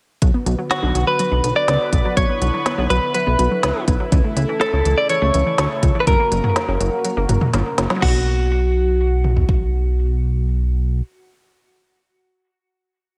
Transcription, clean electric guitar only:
0, 0, Header, 1, 2, 480
1, 0, Start_track
1, 0, Key_signature, 2, "minor"
1, 0, Tempo, 487805
1, 215, Time_signature, 4, 2, 24, 8
1, 12959, End_track
2, 0, Start_track
2, 0, Title_t, "Clean electric guitar"
2, 0, Program_c, 0, 27
2, 696, Note_on_c, 0, 66, 91
2, 1052, Note_off_c, 0, 66, 0
2, 1056, Note_on_c, 0, 71, 98
2, 1531, Note_off_c, 0, 71, 0
2, 1535, Note_on_c, 0, 74, 100
2, 2131, Note_off_c, 0, 74, 0
2, 2135, Note_on_c, 0, 73, 101
2, 2816, Note_off_c, 0, 73, 0
2, 2855, Note_on_c, 0, 71, 90
2, 3083, Note_off_c, 0, 71, 0
2, 3094, Note_on_c, 0, 71, 82
2, 3775, Note_off_c, 0, 71, 0
2, 4536, Note_on_c, 0, 69, 93
2, 4896, Note_on_c, 0, 74, 99
2, 4906, Note_off_c, 0, 69, 0
2, 5007, Note_off_c, 0, 74, 0
2, 5015, Note_on_c, 0, 73, 104
2, 5903, Note_off_c, 0, 73, 0
2, 5907, Note_on_c, 0, 71, 65
2, 5973, Note_off_c, 0, 71, 0
2, 5977, Note_on_c, 0, 70, 82
2, 7377, Note_off_c, 0, 70, 0
2, 7894, Note_on_c, 0, 66, 81
2, 10838, Note_off_c, 0, 66, 0
2, 12959, End_track
0, 0, End_of_file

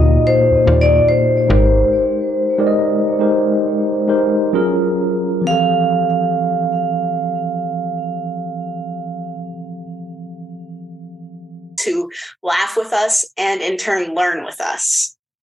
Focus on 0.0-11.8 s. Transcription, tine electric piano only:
0, 0, Header, 1, 2, 480
1, 0, Start_track
1, 0, Tempo, 832178
1, 1096, Time_signature, 4, 2, 24, 8
1, 1586, Tempo, 884956
1, 2546, Tempo, 938967
1, 6256, End_track
2, 0, Start_track
2, 0, Title_t, "Tine electric piano"
2, 0, Program_c, 0, 4
2, 0, Control_c, 0, 64, 127
2, 0, Note_on_c, 0, 46, 76
2, 0, Note_on_c, 0, 58, 68
2, 0, Note_on_c, 0, 63, 69
2, 0, Note_on_c, 0, 65, 67
2, 0, Note_on_c, 0, 66, 56
2, 0, Note_on_c, 0, 67, 64
2, 0, Note_on_c, 0, 74, 106
2, 0, Note_on_c, 0, 75, 91
2, 356, Note_off_c, 0, 46, 0
2, 357, Note_off_c, 0, 58, 0
2, 358, Note_off_c, 0, 63, 0
2, 360, Note_off_c, 0, 65, 0
2, 362, Note_off_c, 0, 67, 0
2, 362, Note_off_c, 0, 75, 0
2, 376, Note_on_c, 0, 46, 72
2, 379, Note_on_c, 0, 58, 67
2, 380, Note_on_c, 0, 63, 63
2, 383, Note_on_c, 0, 65, 73
2, 386, Note_on_c, 0, 67, 68
2, 391, Note_off_c, 0, 74, 0
2, 391, Note_on_c, 0, 74, 77
2, 848, Note_off_c, 0, 63, 0
2, 851, Note_on_c, 0, 56, 74
2, 853, Note_off_c, 0, 67, 0
2, 854, Note_off_c, 0, 46, 0
2, 855, Note_off_c, 0, 58, 0
2, 855, Note_on_c, 0, 63, 75
2, 857, Note_off_c, 0, 65, 0
2, 860, Note_on_c, 0, 67, 82
2, 861, Note_off_c, 0, 74, 0
2, 861, Note_on_c, 0, 70, 83
2, 862, Control_c, 0, 64, 0
2, 865, Note_on_c, 0, 72, 94
2, 866, Note_off_c, 0, 66, 0
2, 973, Control_c, 0, 64, 127
2, 1441, Note_off_c, 0, 56, 0
2, 1443, Note_off_c, 0, 63, 0
2, 1446, Note_off_c, 0, 67, 0
2, 1446, Note_off_c, 0, 70, 0
2, 1448, Note_off_c, 0, 72, 0
2, 1489, Note_on_c, 0, 56, 101
2, 1492, Note_on_c, 0, 63, 77
2, 1494, Note_on_c, 0, 67, 82
2, 1497, Note_on_c, 0, 70, 85
2, 1501, Note_on_c, 0, 74, 81
2, 1527, Note_off_c, 0, 74, 0
2, 1538, Note_on_c, 0, 75, 102
2, 1805, Note_off_c, 0, 56, 0
2, 1806, Note_off_c, 0, 63, 0
2, 1807, Note_off_c, 0, 67, 0
2, 1808, Note_off_c, 0, 70, 0
2, 1825, Note_on_c, 0, 56, 84
2, 1828, Note_off_c, 0, 75, 0
2, 1828, Note_on_c, 0, 63, 82
2, 1833, Note_on_c, 0, 67, 78
2, 1834, Note_on_c, 0, 70, 77
2, 1838, Note_on_c, 0, 72, 83
2, 2279, Note_off_c, 0, 56, 0
2, 2281, Note_off_c, 0, 63, 0
2, 2283, Note_off_c, 0, 67, 0
2, 2284, Note_off_c, 0, 70, 0
2, 2286, Note_off_c, 0, 72, 0
2, 2304, Note_on_c, 0, 56, 83
2, 2307, Note_on_c, 0, 63, 77
2, 2312, Note_on_c, 0, 67, 77
2, 2314, Note_on_c, 0, 70, 83
2, 2317, Note_on_c, 0, 72, 101
2, 2548, Note_off_c, 0, 56, 0
2, 2549, Note_off_c, 0, 63, 0
2, 2550, Note_on_c, 0, 54, 101
2, 2551, Note_off_c, 0, 67, 0
2, 2553, Note_off_c, 0, 70, 0
2, 2553, Control_c, 0, 64, 0
2, 2554, Note_off_c, 0, 72, 0
2, 2554, Note_on_c, 0, 61, 89
2, 2556, Note_on_c, 0, 65, 92
2, 2560, Note_on_c, 0, 68, 90
2, 2563, Note_on_c, 0, 70, 115
2, 2642, Control_c, 0, 64, 127
2, 2998, Note_off_c, 0, 54, 0
2, 3000, Note_off_c, 0, 61, 0
2, 3001, Note_off_c, 0, 65, 0
2, 3003, Note_off_c, 0, 68, 0
2, 3003, Note_on_c, 0, 53, 81
2, 3005, Note_off_c, 0, 70, 0
2, 3016, Note_on_c, 0, 60, 74
2, 3027, Control_c, 0, 64, 0
2, 3028, Note_on_c, 0, 52, 67
2, 3041, Note_on_c, 0, 67, 72
2, 3052, Note_on_c, 0, 69, 89
2, 3118, Control_c, 0, 64, 127
2, 5007, Note_off_c, 0, 53, 0
2, 5019, Note_off_c, 0, 60, 0
2, 5031, Note_off_c, 0, 52, 0
2, 5044, Note_off_c, 0, 67, 0
2, 5056, Note_off_c, 0, 69, 0
2, 6229, Control_c, 0, 64, 0
2, 6256, End_track
0, 0, End_of_file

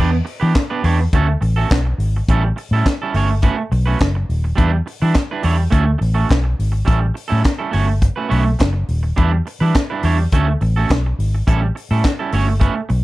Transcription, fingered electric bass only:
0, 0, Header, 1, 2, 480
1, 0, Start_track
1, 0, Tempo, 574713
1, 1902, Time_signature, 4, 2, 24, 8
1, 10884, End_track
2, 0, Start_track
2, 0, Title_t, "Fingered electric bass"
2, 0, Program_c, 0, 33
2, 0, Note_on_c, 0, 40, 85
2, 168, Note_off_c, 0, 40, 0
2, 355, Note_on_c, 0, 52, 94
2, 440, Note_off_c, 0, 52, 0
2, 701, Note_on_c, 0, 40, 76
2, 887, Note_off_c, 0, 40, 0
2, 943, Note_on_c, 0, 38, 98
2, 1128, Note_off_c, 0, 38, 0
2, 1183, Note_on_c, 0, 33, 84
2, 1368, Note_off_c, 0, 33, 0
2, 1428, Note_on_c, 0, 35, 86
2, 1611, Note_off_c, 0, 35, 0
2, 1656, Note_on_c, 0, 32, 70
2, 1844, Note_off_c, 0, 32, 0
2, 1908, Note_on_c, 0, 33, 103
2, 2092, Note_off_c, 0, 33, 0
2, 2264, Note_on_c, 0, 45, 87
2, 2354, Note_off_c, 0, 45, 0
2, 2625, Note_on_c, 0, 31, 84
2, 2909, Note_off_c, 0, 31, 0
2, 3104, Note_on_c, 0, 35, 96
2, 3290, Note_off_c, 0, 35, 0
2, 3350, Note_on_c, 0, 30, 80
2, 3534, Note_off_c, 0, 30, 0
2, 3586, Note_on_c, 0, 27, 76
2, 3771, Note_off_c, 0, 27, 0
2, 3824, Note_on_c, 0, 40, 82
2, 4010, Note_off_c, 0, 40, 0
2, 4194, Note_on_c, 0, 52, 92
2, 4281, Note_off_c, 0, 52, 0
2, 4544, Note_on_c, 0, 40, 69
2, 4731, Note_off_c, 0, 40, 0
2, 4777, Note_on_c, 0, 38, 98
2, 4967, Note_off_c, 0, 38, 0
2, 5021, Note_on_c, 0, 33, 90
2, 5209, Note_off_c, 0, 33, 0
2, 5267, Note_on_c, 0, 35, 91
2, 5453, Note_off_c, 0, 35, 0
2, 5506, Note_on_c, 0, 32, 78
2, 5692, Note_off_c, 0, 32, 0
2, 5743, Note_on_c, 0, 33, 104
2, 5931, Note_off_c, 0, 33, 0
2, 6113, Note_on_c, 0, 45, 81
2, 6201, Note_off_c, 0, 45, 0
2, 6465, Note_on_c, 0, 31, 85
2, 6751, Note_off_c, 0, 31, 0
2, 6945, Note_on_c, 0, 35, 95
2, 7132, Note_off_c, 0, 35, 0
2, 7182, Note_on_c, 0, 30, 86
2, 7370, Note_off_c, 0, 30, 0
2, 7423, Note_on_c, 0, 27, 72
2, 7611, Note_off_c, 0, 27, 0
2, 7663, Note_on_c, 0, 40, 87
2, 7851, Note_off_c, 0, 40, 0
2, 8026, Note_on_c, 0, 52, 88
2, 8117, Note_off_c, 0, 52, 0
2, 8382, Note_on_c, 0, 40, 71
2, 8570, Note_off_c, 0, 40, 0
2, 8622, Note_on_c, 0, 38, 99
2, 8810, Note_off_c, 0, 38, 0
2, 8866, Note_on_c, 0, 33, 93
2, 9052, Note_off_c, 0, 33, 0
2, 9105, Note_on_c, 0, 35, 94
2, 9292, Note_off_c, 0, 35, 0
2, 9343, Note_on_c, 0, 32, 76
2, 9531, Note_off_c, 0, 32, 0
2, 9584, Note_on_c, 0, 33, 95
2, 9771, Note_off_c, 0, 33, 0
2, 9945, Note_on_c, 0, 45, 89
2, 10036, Note_off_c, 0, 45, 0
2, 10298, Note_on_c, 0, 31, 88
2, 10585, Note_off_c, 0, 31, 0
2, 10775, Note_on_c, 0, 35, 90
2, 10884, Note_off_c, 0, 35, 0
2, 10884, End_track
0, 0, End_of_file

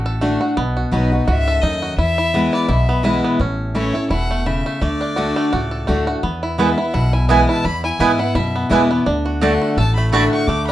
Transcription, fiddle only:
0, 0, Header, 1, 2, 480
1, 0, Start_track
1, 0, Tempo, 353982
1, 774, Time_signature, 4, 2, 24, 8
1, 14524, End_track
2, 0, Start_track
2, 0, Title_t, "Fiddle"
2, 0, Program_c, 0, 110
2, 1273, Note_on_c, 0, 71, 79
2, 1710, Note_off_c, 0, 71, 0
2, 1726, Note_on_c, 0, 76, 115
2, 2189, Note_on_c, 0, 75, 106
2, 2209, Note_off_c, 0, 76, 0
2, 2674, Note_off_c, 0, 75, 0
2, 2682, Note_on_c, 0, 76, 127
2, 3380, Note_off_c, 0, 76, 0
2, 3439, Note_on_c, 0, 74, 96
2, 3643, Note_on_c, 0, 76, 97
2, 3664, Note_off_c, 0, 74, 0
2, 4393, Note_off_c, 0, 76, 0
2, 5092, Note_on_c, 0, 73, 89
2, 5539, Note_off_c, 0, 73, 0
2, 5565, Note_on_c, 0, 78, 100
2, 6049, Note_on_c, 0, 76, 92
2, 6069, Note_off_c, 0, 78, 0
2, 6535, Note_on_c, 0, 74, 103
2, 6555, Note_off_c, 0, 76, 0
2, 7973, Note_off_c, 0, 74, 0
2, 8934, Note_on_c, 0, 76, 80
2, 9409, Note_on_c, 0, 78, 99
2, 9429, Note_off_c, 0, 76, 0
2, 9673, Note_on_c, 0, 80, 84
2, 9693, Note_off_c, 0, 78, 0
2, 9890, Note_off_c, 0, 80, 0
2, 9897, Note_on_c, 0, 80, 94
2, 10140, Note_off_c, 0, 80, 0
2, 10159, Note_on_c, 0, 81, 104
2, 10371, Note_on_c, 0, 83, 118
2, 10392, Note_off_c, 0, 81, 0
2, 10631, Note_off_c, 0, 83, 0
2, 10639, Note_on_c, 0, 80, 96
2, 11111, Note_on_c, 0, 78, 99
2, 11131, Note_off_c, 0, 80, 0
2, 11325, Note_on_c, 0, 76, 91
2, 11345, Note_off_c, 0, 78, 0
2, 11804, Note_off_c, 0, 76, 0
2, 11812, Note_on_c, 0, 74, 77
2, 12158, Note_off_c, 0, 74, 0
2, 12768, Note_on_c, 0, 78, 78
2, 13215, Note_off_c, 0, 78, 0
2, 13248, Note_on_c, 0, 81, 107
2, 13492, Note_off_c, 0, 81, 0
2, 13500, Note_on_c, 0, 83, 86
2, 13702, Note_off_c, 0, 83, 0
2, 13710, Note_on_c, 0, 83, 106
2, 13966, Note_off_c, 0, 83, 0
2, 13993, Note_on_c, 0, 85, 109
2, 14196, Note_on_c, 0, 86, 124
2, 14217, Note_off_c, 0, 85, 0
2, 14460, Note_off_c, 0, 86, 0
2, 14469, Note_on_c, 0, 83, 102
2, 14524, Note_off_c, 0, 83, 0
2, 14524, End_track
0, 0, End_of_file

